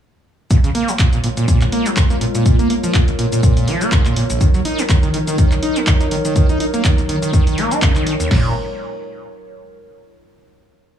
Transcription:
0.50 0.58 A#2 medium
0.50 4.37 G#3 medium
0.50 4.37 F4 medium
0.50 4.37 A#4 medium
0.50 8.27 C#5 medium
0.50 kick loud
0.50 closed hi-hat medium
0.50 shaker medium
0.64 0.70 C#3 medium
0.64 closed hi-hat soft
0.64 shaker soft
0.75 0.90 A#3 loud
0.75 open hi-hat loud
0.88 0.92 F3 medium
0.88 open hi-hat medium
0.88 shaker medium
0.99 1.07 A#2 medium
0.99 kick loud
0.99 clap loud
0.99 closed hi-hat medium
0.99 shaker medium
1.13 1.19 A#2 medium
1.13 closed hi-hat soft
1.13 shaker soft
1.24 1.28 A#2 medium
1.24 open hi-hat loud
1.37 1.46 A#2 medium
1.37 closed hi-hat medium
1.37 shaker medium
1.48 1.59 A#2 loud
1.48 kick loud
1.48 closed hi-hat medium
1.48 shaker medium
1.61 1.65 A#2 loud
1.61 clap soft
1.61 closed hi-hat soft
1.61 shaker soft
1.72 1.88 A#3 loud
1.72 open hi-hat loud
1.86 1.90 F3 medium
1.86 closed hi-hat medium
1.86 shaker medium
1.97 2.04 A#2 medium
1.97 kick loud
1.97 clap loud
1.97 closed hi-hat medium
1.97 shaker medium
2.10 2.16 A#3 medium
2.10 closed hi-hat soft
2.10 shaker soft
2.21 2.26 A#2 medium
2.21 open hi-hat loud
2.35 2.44 A#2 medium
2.35 closed hi-hat medium
2.35 shaker medium
2.46 2.57 A#2 loud
2.46 kick loud
2.46 closed hi-hat medium
2.46 shaker medium
2.59 2.68 A#3 loud
2.59 closed hi-hat soft
2.59 shaker soft
2.70 2.75 A#3 loud
2.70 open hi-hat loud
2.84 2.93 F3 loud
2.84 closed hi-hat medium
2.84 shaker medium
2.94 3.02 A#2 medium
2.94 kick loud
2.94 clap loud
2.94 closed hi-hat medium
2.94 shaker medium
3.08 3.12 A#1 medium
3.08 closed hi-hat soft
3.08 shaker soft
3.19 3.26 A#2 medium
3.19 open hi-hat loud
3.32 3.41 A#2 medium
3.32 closed hi-hat medium
3.32 shaker medium
3.43 3.54 A#2 loud
3.43 kick loud
3.43 closed hi-hat medium
3.43 shaker medium
3.57 3.69 A#2 medium
3.57 open hi-hat medium
3.57 shaker soft
3.68 3.83 F3 medium
3.68 open hi-hat loud
3.81 3.90 A#3 medium
3.81 closed hi-hat medium
3.81 shaker medium
3.92 4.03 G#2 medium
3.92 kick loud
3.92 clap loud
3.92 closed hi-hat medium
3.92 shaker medium
4.05 4.14 A#2 medium
4.05 clap soft
4.05 closed hi-hat soft
4.05 shaker soft
4.16 4.24 A#2 medium
4.16 open hi-hat loud
4.30 4.39 A#1 medium
4.30 closed hi-hat medium
4.30 shaker medium
4.41 4.48 D#3 medium
4.41 8.27 F#3 medium
4.41 8.27 D#4 medium
4.41 8.27 A#4 medium
4.41 kick loud
4.41 closed hi-hat medium
4.41 shaker medium
4.54 4.60 F#3 medium
4.54 closed hi-hat soft
4.54 shaker soft
4.65 4.80 D#4 loud
4.65 open hi-hat loud
4.79 4.82 A#3 medium
4.79 open hi-hat medium
4.79 shaker medium
4.89 4.97 D#3 medium
4.89 kick loud
4.89 clap loud
4.89 closed hi-hat medium
4.89 shaker medium
5.03 5.09 D#3 medium
5.03 closed hi-hat soft
5.03 shaker soft
5.14 5.18 D#3 medium
5.14 open hi-hat loud
5.27 5.36 D#3 medium
5.27 closed hi-hat medium
5.27 shaker medium
5.38 5.49 D#3 loud
5.38 kick loud
5.38 closed hi-hat medium
5.38 shaker medium
5.52 5.55 D#3 loud
5.52 clap soft
5.52 closed hi-hat soft
5.52 shaker soft
5.63 5.78 D#4 loud
5.63 open hi-hat loud
5.76 5.80 A#3 medium
5.76 closed hi-hat medium
5.76 shaker medium
5.87 5.95 D#3 medium
5.87 kick loud
5.87 clap loud
5.87 closed hi-hat medium
5.87 shaker medium
6.01 6.07 D#4 medium
6.01 closed hi-hat soft
6.01 shaker soft
6.11 6.16 D#3 medium
6.11 open hi-hat loud
6.25 6.34 D#3 medium
6.25 closed hi-hat medium
6.25 shaker medium
6.36 6.47 D#3 loud
6.36 kick loud
6.36 closed hi-hat medium
6.36 shaker medium
6.49 6.58 D#4 loud
6.49 closed hi-hat soft
6.49 shaker soft
6.60 6.65 D#4 loud
6.60 open hi-hat loud
6.74 6.83 A#3 loud
6.74 closed hi-hat medium
6.74 shaker medium
6.85 6.92 D#3 medium
6.85 kick loud
6.85 clap loud
6.85 closed hi-hat medium
6.85 shaker medium
6.98 7.02 D#2 medium
6.98 closed hi-hat soft
6.98 shaker soft
7.09 7.16 D#3 medium
7.09 open hi-hat loud
7.22 7.32 D#3 medium
7.22 closed hi-hat soft
7.22 shaker medium
7.33 7.45 D#3 medium
7.33 kick loud
7.33 closed hi-hat medium
7.33 shaker medium
7.47 7.59 D#3 medium
7.47 open hi-hat medium
7.47 shaker soft
7.58 7.73 A#3 medium
7.58 open hi-hat loud
7.71 7.80 D#4 medium
7.71 closed hi-hat soft
7.71 shaker medium
7.82 7.93 C#3 medium
7.82 kick loud
7.82 clap loud
7.82 closed hi-hat medium
7.82 shaker medium
7.96 8.05 D#3 medium
7.96 clap soft
7.96 closed hi-hat soft
7.96 shaker soft
8.06 8.14 D#3 medium
8.06 open hi-hat loud
8.20 8.29 D#2 medium
8.20 closed hi-hat medium
8.20 shaker medium
8.31 8.54 A#2 medium
8.31 8.54 G#3 medium
8.31 8.54 F4 medium
8.31 8.54 A#4 medium
8.31 8.54 C#5 medium
8.31 kick loud
8.31 snare loud
8.31 crash loud

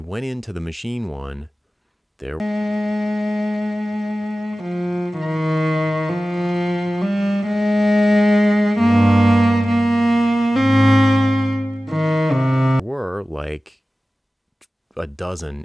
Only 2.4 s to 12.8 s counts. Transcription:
2.40 4.60 G#3 medium
4.63 5.13 F3 medium
5.17 6.10 D#3 medium
6.09 7.02 F3 medium
7.02 7.47 G3 medium
7.47 8.77 G#3 loud
8.79 9.65 G2 medium
8.79 9.66 A#3 loud
9.68 10.54 A#3 loud
10.56 11.42 G#2 medium
10.56 11.46 C4 medium
11.90 12.31 D#3 medium
12.33 12.80 C3 medium

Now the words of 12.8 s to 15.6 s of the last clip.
were like a dozen